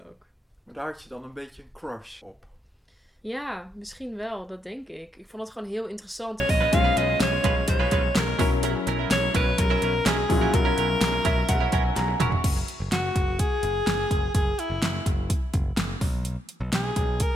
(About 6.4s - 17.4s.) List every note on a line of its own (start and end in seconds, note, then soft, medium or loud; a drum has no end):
6.40 6.69 G#3 medium
6.40 6.69 C#4 medium
6.40 6.69 F4 medium
6.40 6.70 B4 medium
6.40 6.51 C#5 loud
6.49 6.66 A#1 medium
6.49 6.75 D#5 loud
6.49 muted clean electric guitar stroke soft
6.49 kick loud
6.49 open hi-hat medium
6.61 6.72 G#3 soft
6.61 6.72 C#4 medium
6.61 6.73 F4 medium
6.61 6.73 B4 medium
6.72 6.90 B1 loud
6.72 8.36 G#3 medium
6.72 8.36 C#4 medium
6.72 8.36 F4 medium
6.72 6.79 C5 medium
6.72 6.99 F5 loud
6.72 kick loud
6.72 closed hi-hat medium
6.72 cowbell medium
6.80 8.40 C#5 medium
6.84 6.95 G#3 medium
6.84 6.96 C#4 medium
6.84 6.96 F4 medium
6.84 6.97 B4 medium
6.96 7.14 B1 medium
6.96 7.09 G#3 medium
6.96 7.09 C#4 medium
6.96 7.08 F4 medium
6.96 7.07 B4 medium
6.96 7.21 D#5 loud
6.96 closed hi-hat medium
7.09 muted clean electric guitar stroke soft
7.20 7.38 B1 loud
7.20 7.66 C#5 loud
7.20 snare loud
7.20 closed hi-hat medium
7.20 tambourine medium
7.20 cowbell medium
7.32 muted clean electric guitar stroke soft
7.44 7.61 B1 loud
7.44 7.60 G#3 medium
7.44 7.56 C#4 medium
7.44 7.56 F4 medium
7.44 7.55 B4 medium
7.44 kick medium
7.44 closed hi-hat medium
7.56 muted clean electric guitar stroke soft
7.68 7.85 B1 loud
7.68 8.19 C#5 medium
7.68 muted clean electric guitar stroke soft
7.68 kick loud
7.68 closed hi-hat loud
7.68 cowbell medium
7.80 7.90 G#3 medium
7.80 7.91 C#4 medium
7.80 7.92 F4 medium
7.80 7.92 B4 medium
7.91 8.09 B1 loud
7.91 8.07 G#3 medium
7.91 8.03 C#4 medium
7.91 8.03 F4 medium
7.91 8.02 B4 medium
7.91 kick medium
7.91 closed hi-hat medium
8.04 muted clean electric guitar stroke soft
8.15 8.33 B1 loud
8.15 8.52 A#4 medium
8.15 snare loud
8.15 closed hi-hat medium
8.15 tambourine medium
8.15 cowbell medium
8.27 muted clean electric guitar stroke medium
8.38 8.74 B1 loud
8.38 10.26 F#3 medium
8.38 8.55 F#3 medium
8.38 10.26 C#4 medium
8.38 8.51 C#4 medium
8.38 10.26 E4 medium
8.38 8.51 E4 medium
8.38 8.50 A#4 medium
8.38 10.27 A#4 medium
8.38 kick loud
8.38 open hi-hat medium
8.51 muted clean electric guitar stroke soft
8.63 8.79 F#3 medium
8.63 8.75 C#4 medium
8.63 8.75 E4 loud
8.63 8.74 A#4 loud
8.63 closed hi-hat medium
8.63 cowbell medium
8.75 muted clean electric guitar stroke soft
8.87 9.04 B1 medium
8.87 8.99 F#3 medium
8.87 8.99 C#4 medium
8.87 8.98 E4 medium
8.87 8.98 A#4 medium
8.87 closed hi-hat medium
8.99 9.12 F#3 medium
8.99 9.12 C#4 medium
8.99 9.11 E4 medium
8.99 9.11 A#4 medium
9.11 9.28 B1 loud
9.11 9.34 C#5 loud
9.11 snare loud
9.11 closed hi-hat medium
9.11 tambourine medium
9.11 cowbell medium
9.23 muted clean electric guitar stroke soft
9.34 9.52 B1 loud
9.34 9.50 F#3 medium
9.34 9.47 C#4 medium
9.34 9.46 E4 loud
9.34 9.45 A#4 medium
9.34 9.60 B4 medium
9.34 kick medium
9.34 closed hi-hat medium
9.47 muted clean electric guitar stroke medium
9.58 9.76 B1 loud
9.58 10.09 A#4 loud
9.58 muted clean electric guitar stroke medium
9.58 kick medium
9.58 closed hi-hat loud
9.58 cowbell medium
9.70 9.81 F#3 medium
9.70 9.82 C#4 medium
9.70 9.82 E4 medium
9.70 9.83 A#4 medium
9.82 9.99 B1 loud
9.82 9.94 F#3 medium
9.82 9.94 C#4 medium
9.82 9.94 E4 medium
9.82 9.93 A#4 medium
9.82 closed hi-hat medium
9.94 muted clean electric guitar stroke soft
10.06 10.23 B1 loud
10.06 10.22 F#3 medium
10.06 10.18 C#4 loud
10.06 10.17 E4 loud
10.06 10.56 G#4 loud
10.06 10.17 A#4 loud
10.06 snare loud
10.06 closed hi-hat medium
10.06 tambourine medium
10.06 cowbell medium
10.18 muted clean electric guitar stroke soft
10.29 10.47 A#1 loud
10.29 12.16 F#3 medium
10.29 12.17 C#4 medium
10.29 12.17 E4 medium
10.29 10.36 F4 medium
10.29 muted clean electric guitar stroke soft
10.29 kick medium
10.29 open hi-hat medium
10.37 12.20 F#4 medium
10.41 10.52 F#3 medium
10.41 10.53 C#4 medium
10.41 10.53 E4 medium
10.41 10.53 A#4 medium
10.53 10.71 B1 loud
10.53 12.21 A#4 loud
10.53 muted clean electric guitar stroke soft
10.53 kick loud
10.53 closed hi-hat medium
10.53 cowbell medium
10.65 10.76 F#3 medium
10.65 10.77 C#4 medium
10.65 10.77 E4 medium
10.65 10.78 A#4 medium
10.77 10.95 B1 loud
10.77 10.90 F#3 medium
10.77 10.89 C#4 medium
10.77 10.89 E4 medium
10.77 10.88 A#4 medium
10.77 closed hi-hat medium
10.89 muted clean electric guitar stroke soft
11.01 11.18 B1 loud
11.01 snare loud
11.01 closed hi-hat medium
11.01 tambourine medium
11.01 cowbell medium
11.13 muted clean electric guitar stroke soft
11.25 11.42 B1 loud
11.25 11.41 F#3 medium
11.25 11.37 C#4 medium
11.25 11.36 E4 loud
11.25 11.36 A#4 medium
11.25 11.47 E5 medium
11.25 kick medium
11.25 closed hi-hat medium
11.37 muted clean electric guitar stroke soft
11.49 11.66 B1 loud
11.49 11.71 F#5 medium
11.49 muted clean electric guitar stroke soft
11.49 kick loud
11.49 closed hi-hat loud
11.49 cowbell medium
11.60 11.71 F#3 medium
11.60 11.72 C#4 medium
11.60 11.72 E4 medium
11.60 11.73 A#4 medium
11.72 11.90 B1 medium
11.72 11.88 F#3 medium
11.72 11.84 C#4 medium
11.72 11.84 E4 loud
11.72 11.83 A#4 medium
11.72 11.95 G#5 medium
11.72 kick medium
11.72 closed hi-hat medium
11.84 muted clean electric guitar stroke soft
11.96 12.14 B1 loud
11.96 12.19 A#5 medium
11.96 snare medium
11.96 closed hi-hat medium
11.96 cowbell medium
12.08 muted clean electric guitar stroke soft
12.20 12.38 E1 medium
12.20 12.36 F#3 medium
12.20 12.32 C#4 loud
12.20 12.31 E4 loud
12.20 12.31 A#4 loud
12.20 12.42 C#6 medium
12.20 closed hi-hat medium
12.20 mid tom loud
12.32 muted clean electric guitar stroke soft
12.32 floor tom medium
12.44 12.61 F#1 medium
12.44 kick loud
12.44 closed hi-hat medium
12.44 crash medium
12.68 closed hi-hat medium
12.80 12.89 F#1 medium
12.92 13.09 F#1 medium
12.92 13.41 F#4 medium
12.92 snare medium
12.92 closed hi-hat medium
13.16 13.41 F#1 medium
13.16 kick medium
13.16 closed hi-hat medium
13.39 14.34 G#4 loud
13.39 kick medium
13.39 closed hi-hat loud
13.63 13.80 F#1 loud
13.63 closed hi-hat medium
13.87 14.04 F#1 loud
13.87 snare loud
13.87 closed hi-hat medium
14.11 14.28 F#1 medium
14.11 kick medium
14.11 closed hi-hat medium
14.35 14.52 F#1 medium
14.35 14.61 G#4 medium
14.35 kick loud
14.35 closed hi-hat medium
14.59 15.06 E4 medium
14.59 closed hi-hat medium
14.70 14.79 F#1 medium
14.82 14.99 F#1 medium
14.82 snare loud
14.82 closed hi-hat medium
15.06 15.32 F#1 loud
15.06 kick medium
15.06 closed hi-hat medium
15.30 kick medium
15.30 closed hi-hat loud
15.54 15.71 F#1 loud
15.54 kick medium
15.54 closed hi-hat medium
15.77 15.94 F#1 loud
15.77 snare loud
15.77 closed hi-hat medium
16.01 16.36 B1 medium
16.01 kick loud
16.01 open hi-hat medium
16.25 closed hi-hat medium
16.49 closed hi-hat medium
16.61 16.69 B1 medium
16.72 16.90 B1 medium
16.72 17.24 G#4 medium
16.72 snare loud
16.72 closed hi-hat medium
16.96 17.22 B1 medium
16.96 kick medium
16.96 closed hi-hat medium
17.20 17.35 A#4 medium
17.20 kick medium
17.20 closed hi-hat loud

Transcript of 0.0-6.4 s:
ook. Maar daar had je dan een beetje een crush op. Ja, misschien wel, dat denk ik. Ik vond het gewoon heel interessant.